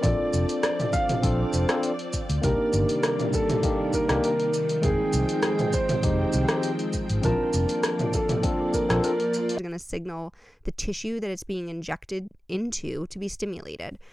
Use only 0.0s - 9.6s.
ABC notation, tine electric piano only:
X:1
M:4/4
L:1/16
Q:1/4=100
K:Bb
V:1 name="Tine electric piano"
[CDFA]8 [CDFA]3 [CDFA] z4 | [B,DEG]8 [B,DEG]3 [B,DEG] z4 | [_A,CEg]8 [A,CEG]3 [A,CEG] z4 | [CDFa]8 [CDFA]3 [CDFA] z4 |]